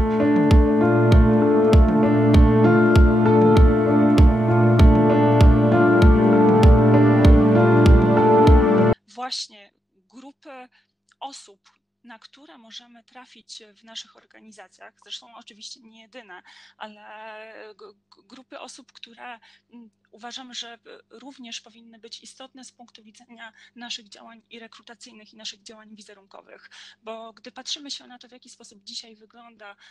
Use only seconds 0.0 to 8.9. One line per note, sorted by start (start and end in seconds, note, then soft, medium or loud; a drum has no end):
0.00 8.93 A#2 medium
0.00 0.19 A3 medium
0.00 4.75 A3 medium
0.00 8.93 D4 medium
0.20 0.38 D4 medium
0.36 mid tom medium
0.50 0.80 A3 medium
0.50 kick medium
0.81 1.10 F4 medium
1.11 1.29 A3 medium
1.11 kick medium
1.11 mid tom medium
1.42 1.60 A4 medium
1.72 2.02 A3 medium
1.72 kick medium
1.88 mid tom medium
2.03 2.33 D4 medium
2.33 2.63 A3 medium
2.33 kick medium
2.64 2.82 F4 loud
2.64 mid tom medium
2.95 3.24 A3 medium
2.95 kick loud
3.26 3.55 A4 medium
3.41 mid tom medium
3.56 3.86 A3 medium
3.56 kick medium
3.86 4.05 D4 medium
4.17 4.47 A3 medium
4.17 kick loud
4.17 mid tom medium
4.48 4.78 F4 medium
4.79 8.93 G3 medium
4.79 5.09 A3 medium
4.79 kick loud
4.95 mid tom medium
5.10 5.27 D4 medium
5.41 5.70 A3 medium
5.41 kick medium
5.72 6.01 F4 medium
5.72 mid tom medium
6.02 6.20 A3 medium
6.02 kick medium
6.33 6.50 A4 medium
6.49 mid tom medium
6.63 6.92 A3 medium
6.63 kick loud
6.94 7.23 D4 medium
7.25 7.54 A3 medium
7.25 kick medium
7.25 mid tom medium
7.55 7.73 F4 medium
7.86 8.15 A3 medium
7.86 kick loud
8.02 mid tom medium
8.17 8.46 A4 medium
8.47 8.77 A3 medium
8.47 kick medium
8.78 8.93 D4 medium
8.78 mid tom medium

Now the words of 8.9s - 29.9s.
właśnie grupy osób, na które możemy trafić w naszych organizacjach, zresztą oczywiście nie jedyne, ale grupy osób, które uważamy, że również powinny być istotne z punktu widzenia naszych działań i rekrutacyjnych i naszych działań wizerunkowych, bo gdy patrzymy się na to, w jaki sposób dzisiaj wygląda